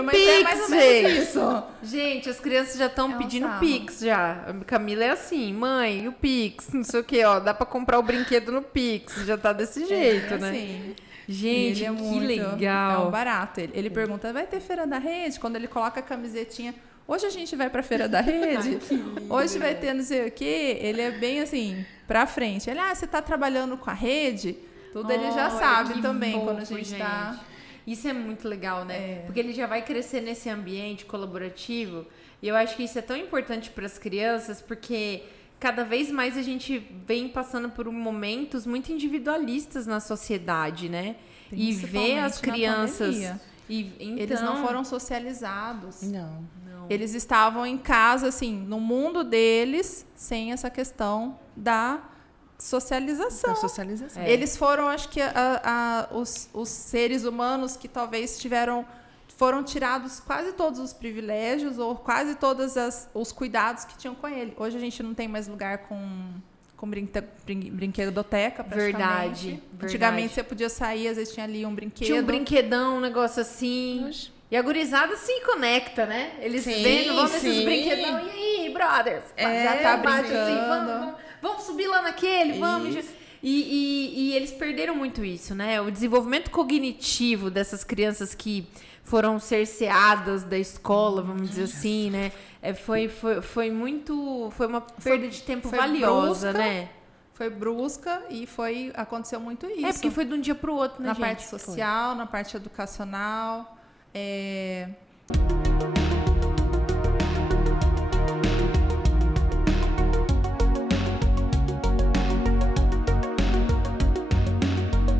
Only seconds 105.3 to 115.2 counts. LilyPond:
<<
  \new Staff \with { instrumentName = "Synth arpeggio sound" } { \time 4/4 \key ees \minor \tempo 4 = 97 ees'16 f'16 ges'16 bes'16 ees'16 f'16 ges'16 bes'16 ees'16 f'16 ges'16 bes'16 ees'16 f'16 ges'16 bes'16 | ees'16 f'16 ges'16 bes'16 ees'16 f'16 ges'16 bes'16 ees'16 f'16 ges'16 bes'16 ees'16 f'16 ges'16 bes'16 | des'16 ges'16 bes'16 des''16 des'16 ges'16 bes'16 des''16 des'16 ges'16 bes'16 des''16 des'16 ges'16 bes'16 des''16 | des'16 ges'16 bes'16 des''16 des'16 ges'16 bes'16 des''16 des'16 ges'16 bes'16 des''16 des'16 ges'16 bes'16 des''16 | }
  \new Staff \with { instrumentName = "Analog synth pad" } { \time 4/4 \key ees \minor << { <ees f' bes'>1~ | <ees f' bes'>1 | <bes ges'>1~ | <bes ges'>1 | } \\ { <ees' ges'>1~ | <ees' ges'>1 | des'1 | ees'1 | } >> }
  \new Staff \with { instrumentName = "Analog synth bass" } { \clef bass \time 4/4 \key ees \minor ees,,8 ees,,16 r16 ees,,8 ees,,8 bes,,8 ees,,16 ees,,16 ees,,8 ees,,8 | ees,,8 ees,,16 r16 ees,,8 ees,,8 bes,,8 ees,,16 ees,,16 ees,,8 ees,,8 | ges,,8 ges,,16 r16 ges,,8 ges,,8 des,8 ges,,16 ges,,16 ges,,8 ges,,8 | ges,,8 ges,,16 r16 ges,,8 ges,,8 ges,,16 r16 ges,16 ges,,16 ges,8 ges,,8 | }
  \new DrumStaff \with { instrumentName = "Drums" } \drummode { \time 4/4 <hh bd>16 hh16 hh16 hh16 <hh sn>16 hh16 <hh bd>16 hh16 <hh bd>16 hh16 hh16 hh16 <hh sn>16 hh16 hh16 hh16 | <hh bd>16 hh16 hh16 hh16 <hh sn>16 hh16 <hh bd>16 hh16 <hh bd>16 hh16 <hh bd>16 hh16 <hh sn>16 hh16 hh16 hh16 | <hh bd>16 hh16 hh16 hh16 <hh sn>16 hh16 <hh bd>16 hh16 <hh bd>16 hh16 hh16 hh16 <hh sn>16 hh16 hh16 hh16 | <hh bd>16 hh16 hh16 hh16 <hh sn>16 hh16 <hh bd>16 hh16 <hh bd>16 hh16 <hh bd sn>16 hh16 <hh sn>16 hh16 hh16 hh16 | }
>>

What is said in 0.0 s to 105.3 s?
o Mas é Pix, mais ou menos gente. isso. Gente, as crianças já estão É um pedindo sarro. Pix já. A Camila é assim, mãe, o Pix, não sei o que, ó. Dá pra comprar o brinquedo no Pix. Já tá desse jeito, É, né? assim. Gente, Ele é que muito- legal. É um barato. Ele, ele pergunta, vai ter feira da rede? Quando ele coloca a camisetinha, hoje a gente vai pra feira da rede? hoje vai ter não sei o quê. Ele é bem assim, pra frente. Ele, ah, você tá trabalhando com a rede? Tudo ele já sabe também, fofo, quando a gente, tá... Isso é muito legal, né? É. Porque ele já vai crescer nesse ambiente colaborativo. E eu acho que isso é tão importante para as crianças, porque cada vez mais a gente vem passando por momentos muito individualistas na sociedade, né? E ver as crianças. E, Eles não então- foram socializados. Não. Não. Eles estavam em casa, assim, no mundo deles, sem essa questão da socialização. A socialização. É. Eles foram, acho que, a- a- os, os seres humanos que talvez tiveram. Foram tirados quase todos os privilégios ou quase todos os cuidados que tinham com ele. Hoje a gente não tem mais lugar com, com brinque, brin, brinquedoteca, praticamente. Verdade, verdade. Antigamente você podia sair, às vezes tinha ali um brinquedo. Tinha um brinquedão, um negócio assim. E a gurizada se conecta, né? Eles Sim, vendo, vão nesses brinquedão. E aí, brothers? É, já tá bate brincando. vamos, vamos, vamos subir lá naquele, vamos. E, e- e eles perderam muito isso, né? O desenvolvimento cognitivo dessas crianças que foram cerceadas da escola, vamos dizer assim, né? É, foi, foi, foi muito. Foi uma perda de tempo foi valiosa, brusca, né? Foi brusca e foi aconteceu muito isso. É porque foi de um dia pro outro, né, na gente? parte social, na parte educacional, é,